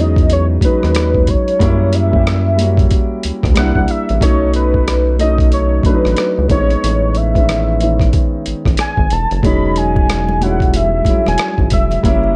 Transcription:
Already playing: E2 F#3 G#3
0.00 C#4 D#4 D#5
0.16 kick, closed hi-hat
0.30 C#5, closed hi-hat
0.61 D#2 F#3 G#3 C#4 B4, kick, closed hi-hat
0.66 D#4
0.83 D#2, cross-stick, closed hi-hat
0.95 cross-stick, closed hi-hat
1.15 kick
1.27 C#5, kick, closed hi-hat
1.48 closed hi-hat
1.59 F#2 G3 A#3 C#4, kick, closed hi-hat
1.64 E4
1.93 E5, closed hi-hat
2.12 G3 A#3 C#4, kick
2.16 G4
2.27 cross-stick, closed hi-hat
2.57 G3 A#3 C#4, closed hi-hat
2.61 F#4
2.77 kick, closed hi-hat
2.91 kick, closed hi-hat
3.23 D2, closed hi-hat
3.43 D2, kick, cross-stick, closed hi-hat
3.54 C2 G3 A#3 D4 F#5, cross-stick, closed hi-hat
3.59 E4
3.75 C2, kick
3.88 E5, closed hi-hat
4.09 A1, closed hi-hat
4.20 B1 F#3 A3 C#4 C#5, kick, closed hi-hat
4.25 D#4
4.54 B4, closed hi-hat
4.74 kick
4.88 cross-stick, closed hi-hat
5.18 F#3 A3 C#4 D#5, closed hi-hat
5.23 D#4
5.38 kick, closed hi-hat
5.52 C#5, closed hi-hat
5.83 A1 F#3 A3 C#4 B4, kick, closed hi-hat
5.88 D4
5.94 D#4
6.05 A1, cross-stick, closed hi-hat
6.17 cross-stick, closed hi-hat
6.38 C#2
6.48 A1 G#3 B3 C4 C#5, kick, closed hi-hat
6.52 D#4
6.58 C#4
6.70 closed hi-hat
6.84 A1, closed hi-hat
7.15 E5, closed hi-hat
7.34 G#3 B3 C#4, kick, closed hi-hat
7.38 D#3
7.49 cross-stick, closed hi-hat
7.80 G#3 B3 C#4, closed hi-hat
7.84 D#3
8.00 kick, cross-stick, closed hi-hat
8.13 kick, closed hi-hat
8.46 A1, closed hi-hat
8.65 A1, kick, cross-stick, closed hi-hat
8.77 G#5, cross-stick, closed hi-hat
8.97 G#1, kick
9.10 E1 A5, closed hi-hat
9.31 F#1, closed hi-hat
9.43 E1 F#3 G#3 C#4 D#4 B5, kick, closed hi-hat
9.76 G#5, closed hi-hat
9.96 kick, high conga
10.10 cross-stick, closed hi-hat, muted conga
10.29 muted conga, high conga
10.40 F#3 G3 C#4 F#5, closed hi-hat, low conga
10.44 G#3 E4
10.60 kick, closed hi-hat
10.74 E5, closed hi-hat, muted conga, high conga
11.05 E1 F#3 G#3 C#4, kick, closed hi-hat, high conga
11.10 E4
11.26 E1 G#5, cross-stick, closed hi-hat, high conga
11.38 cross-stick, closed hi-hat, muted conga
11.58 G#1, kick, muted conga
11.70 E1 E5, kick, closed hi-hat, high conga, low conga
11.91 closed hi-hat, low conga
12.03 F#1 G3 A#3 C#4 E5, kick, closed hi-hat, muted conga
12.07 E4
12.24 muted conga

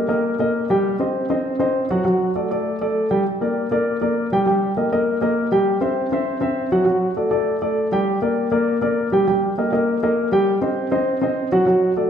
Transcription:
0.08 A#3 A#4 D#5
0.39 A#3 A#4 D#5
0.70 G3 G4 G5
0.99 C4 C5 D#5
1.30 C4 C5 D#5
1.59 C4 C5 D#5
1.90 F#3 F#4 F#5
2.04 F#3 F#4 F#5
2.35 A3 A4 D5
2.50 A3 A4 D5
2.81 A3 A4 D5
3.11 G3 G4 G5
3.41 A#3 A#4 D5
3.71 A#3 A#4 D5
4.01 A#3 A#4 D5
4.32 G3 G4 G5
4.46 G3 G4 G5
4.77 A#3 A#4 D#5
4.92 A#3 A#4 D#5
5.21 A#3 A#4 D#5
5.52 G3 G4 G5
5.81 C4 C5 E5
6.12 C4 C5 E5
6.41 C4 C5 E5
6.72 F#3 F#4 F#5
6.84 F#3 F#4 F#5
7.16 A3 A4 D5
7.31 A3 A4 D5
7.62 A3 A4 D5
7.92 G3 G4 G5
8.22 A#3 A#4 D5
8.52 A#3 A#4 D5
8.81 A#3 A#4 D5
9.12 G3 G4 G5
9.27 G3 G4 G5
9.58 A#3 A#4 D#5
9.72 A#3 A#4 D#5
10.03 A#3 A#4 D#5
10.32 G3 G4 G5
10.61 C4 C5 D#5
10.91 C4 C5 D#5
11.21 C4 C5 D#5
11.52 F#3 F#4 F#5
11.65 F#3 F#4 F#5
11.96 A3 A4 D5

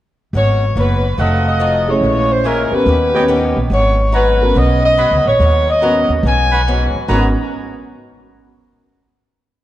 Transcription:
0.33 G#1 G#2 F#3 B3 C#4 C#5
0.75 F#1 G#2 F#3 B3 C#4 B4
1.17 F1 F3 A3 D#4 F#4 A4 D#5 F5 F#5
1.47 D#5
1.60 F3 A3 D#4 F#4
1.88 A3 C#4 E4 G#4 C#5
2.01 A#1 A#2 E3 G#3 C#4
2.31 C5
2.44 A#2 E3 G#3 C#4 A#4 C#5 E5 G#5
2.72 B3 C#4 G4 A#4 B4, muted upright bass stroke
2.86 D#2 D#3 B3 C#4 G4
3.14 B3 C#4 G4 B4 C#5 D#5 G5
3.28 D#3 B3 C#4 G4
3.56 A#1
3.70 G#1 G#2 F#3 B3 C#4 C#5
4.12 G#2 F#3 B3 C#4 B4 C#5 F#5 A#5
4.42 B3 C#4 F#4 A#4
4.54 B1 G#2 F#3 B3 C#4 D#5
4.85 D#5
4.97 G#2 F#3 B3 C#4 B4 C#5 F#5 B5
5.11 C#2
5.26 A#1 C#5
5.40 D#2 G#2 F#3 B3 C#4
5.69 D#5
5.82 G#2 F#3 B3 C#4 F#4 A#4 B4 C#5 F#5 A#5
6.09 D#2
6.23 B1 G#2 F#3 B3 G#5
6.27 C#4
6.51 B4 C#5 F#5 B5
6.68 G#2 F#3 B3 C#4
6.93 muted upright bass stroke
7.08 G#1 G#2 F#3 B3 C#4 D#4 F#4 A#4 B4 C#5 D#5 F#5 G#5 A#5

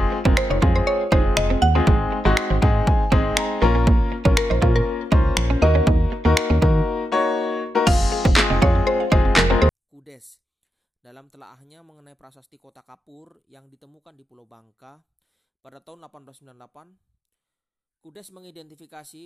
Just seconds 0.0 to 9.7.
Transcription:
Already playing: G#3 C4 F4 G#4
0.12 muted clean electric guitar stroke
0.25 F1 G#3 C4 F4 A#4, kick
0.37 C5, finger snap, muted clean electric guitar stroke
0.50 F1 D#4 C#5
0.62 F2 G#3 C4 F4 G#4, kick
0.76 C5
0.87 C#5
1.12 F1 G#3 C4 D#4 F4 G#4 C5, kick
1.37 F1 D#5, finger snap
1.50 C4
1.62 D#2 F#5, muted clean electric guitar stroke
1.75 G#3 C4 F4 G#4
1.87 G#1 G#3 C4, kick
2.12 muted clean electric guitar stroke
2.25 G#1 G#3 C4 D#4 F#4
2.37 finger snap, muted clean electric guitar stroke
2.50 G#1 C4
2.62 G#2 G#3 C4 D#4 G#4 F#5, kick
2.87 G#5, kick
3.12 G#1 G#3 C4 D#4 G#4, kick
3.37 A#5, finger snap, muted clean electric guitar stroke
3.62 A#1 A#3 C#4 F4 A#4
3.75 C#4
3.87 A#3, kick
4.12 muted clean electric guitar stroke
4.25 A#1 A#3 C#4 F4 A#4, kick
4.37 A#4, finger snap, muted clean electric guitar stroke
4.50 A#1 D#4 C5
4.62 A#2 A#3 C#4 F4 A#4, kick
4.76 A#4
5.12 C#2 A#3 C#4 D#4 F4 C5, kick
5.37 A#1, finger snap
5.50 C#4
5.62 D#2 A#3 D#4 F#4 A#4 D#5, muted clean electric guitar stroke
5.75 C#4
5.87 D#2 D#4, kick
6.12 muted clean electric guitar stroke
6.25 D#2 A#3 D#4 F#4 A#4
6.37 finger snap, muted clean electric guitar stroke
6.50 D#2 C#4
6.62 D#3 A#3 D#4 F#4 A#4, kick
7.12 A#3 D#4 F#4 C#5
7.75 A#3 D#4 F#4 A#4
7.87 F1 F3 G#3 C4 F4 G#4 F5, kick, crash
8.12 G#4, muted clean electric guitar stroke
8.25 F1 C4 F5, kick
8.36 G#3 C4 F4 G#4, muted clean electric guitar stroke, snare, clap
8.50 F1 C4 D#4
8.62 F2 F3 G#3 C4 F4 G#4 C#5, kick
8.75 C4
8.87 G#4 C5
9.00 F5
9.12 F1 G#3 C4 D#4 F4 G#4 C5, kick
9.25 C4
9.36 F1 F3 A#4, snare, clap
9.50 G#3 C4 F4 A#4
9.62 D#2 G#4 C5, muted clean electric guitar stroke

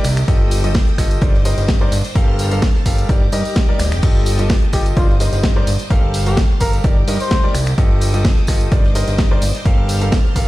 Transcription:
Already playing: G4 D#5 D6
0.04 C2, finger snap, closed hi-hat, open hi-hat, tambourine
0.17 finger snap, closed hi-hat, tambourine
0.28 G1 G3 F4 G4 A4 D#5 G5 D#6, kick, closed hi-hat
0.51 closed hi-hat, open hi-hat, tambourine
0.64 G3 F4 G4 A4 D#5, closed hi-hat, tambourine
0.74 kick, snare, closed hi-hat, open hi-hat, tambourine
0.87 closed hi-hat
0.98 G1 F4 G4 A4 D#5, finger snap, kick, snare, closed hi-hat, open hi-hat, tambourine
1.11 closed hi-hat, tambourine
1.21 G1 G3 D#4 A#4 C5 D5 D#5 D6, kick, closed hi-hat, tambourine
1.34 snare
1.45 G3 D#4 A#4 C5 D#5, snare, closed hi-hat, open hi-hat, tambourine
1.58 G1, snare, closed hi-hat, tambourine
1.68 kick, snare, closed hi-hat, tambourine
1.81 G3 D#4 A#4 C5 D5
1.92 G1, snare, closed hi-hat, open hi-hat, tambourine
2.04 snare, closed hi-hat, tambourine
2.15 G1 G3 G4 A4 A#4 F5 A5 F6, kick, closed hi-hat
2.39 snare, closed hi-hat, open hi-hat, tambourine
2.51 G3 G4 A4 A#4 F5, closed hi-hat, tambourine
2.62 kick, snare, closed hi-hat, tambourine
2.75 snare
2.86 G1 G3 G4 A4 A#4 F5, kick, closed hi-hat, open hi-hat, tambourine
2.98 closed hi-hat, tambourine
3.09 G1 G3 D#4 G4 A#4 D5 D#5 D6, kick, closed hi-hat, tambourine
3.32 G2 G3 D#4 G4 A#4 D#5, closed hi-hat, open hi-hat, tambourine
3.45 open hi-hat, tambourine
3.56 kick, snare, closed hi-hat, tambourine
3.69 G3 D#4 G4 A#4 D5
3.79 D1, finger snap, snare, closed hi-hat, open hi-hat, tambourine
3.92 F1, finger snap, snare, closed hi-hat, tambourine
4.02 G1 G3 F4 G4 A4 D#5 A5, kick, closed hi-hat, crash, tambourine
4.26 closed hi-hat, open hi-hat, tambourine
4.39 G3 F4 G4 A4 D#5, closed hi-hat, tambourine
4.50 kick, snare, closed hi-hat, open hi-hat
4.62 closed hi-hat
4.73 G1 F4 G4 A4 D#5, finger snap, kick, snare, closed hi-hat, open hi-hat, tambourine
4.86 closed hi-hat, tambourine
4.96 G1 G3 D#4 F4 A#4 C5 D5 D6, kick, closed hi-hat, tambourine
5.09 F4, snare
5.20 G3 D#4 A#4 C5 D#5, snare, closed hi-hat, open hi-hat, tambourine
5.33 G1, snare, closed hi-hat, tambourine
5.43 kick, snare, closed hi-hat, tambourine
5.56 G3 D#4 A#4 C5 D5
5.67 G1, snare, closed hi-hat, open hi-hat, tambourine
5.79 snare, closed hi-hat, tambourine
5.90 G1 G3 G4 A4 A#4 F5 A5 F6, kick, closed hi-hat, tambourine
6.14 snare, closed hi-hat, open hi-hat, tambourine
6.26 G3 G4 A4 A#4 F5, closed hi-hat, tambourine
6.37 kick, snare, closed hi-hat, tambourine
6.50 snare
6.60 G1 G3 G4 A4 A#4 F5, kick, closed hi-hat, open hi-hat, tambourine
6.73 closed hi-hat, tambourine
6.84 G1 G3 D#4 G4 A#4 D5 D#5 D6, kick, closed hi-hat, tambourine
7.07 G2 G3 D#4 G4 A#4 D#5, closed hi-hat, open hi-hat, tambourine
7.20 C5, open hi-hat, tambourine
7.31 D2, kick, snare, closed hi-hat
7.44 G3 D#4 G4 A#4 D5
7.55 C2, finger snap, closed hi-hat, open hi-hat, tambourine
7.66 finger snap, closed hi-hat, tambourine
7.78 G1 G3 F4 G4 A4 D#5 G5 D#6, kick, closed hi-hat
8.01 closed hi-hat, open hi-hat, tambourine
8.14 G3 F4 G4 A4 D#5, closed hi-hat, tambourine
8.25 kick, snare, closed hi-hat, open hi-hat, tambourine
8.38 closed hi-hat
8.47 G1 F4 G4 A4 D#5, finger snap, kick, snare, closed hi-hat, open hi-hat, tambourine
8.61 closed hi-hat, tambourine
8.71 G1 G3 D#4 A#4 C5 D5 D#5 D6, kick, closed hi-hat, tambourine
8.83 snare
8.95 G3 D#4 A#4 C5 D#5, snare, closed hi-hat, open hi-hat, tambourine
9.07 G1, snare, closed hi-hat, tambourine
9.18 kick, snare, closed hi-hat, tambourine
9.31 G3 D#4 A#4 C5 D5
9.42 G1, snare, closed hi-hat, open hi-hat, tambourine
9.55 snare, closed hi-hat, tambourine
9.65 G1 G3 G4 A4 A#4 F5 A5 F6, kick, closed hi-hat
9.88 snare, closed hi-hat, open hi-hat, tambourine
10.01 G3 G4 A4 A#4 F5, closed hi-hat, tambourine
10.12 kick, snare, closed hi-hat, tambourine
10.25 snare
10.35 G1 G3 G4 A4 A#4 F5, kick, closed hi-hat, open hi-hat, tambourine

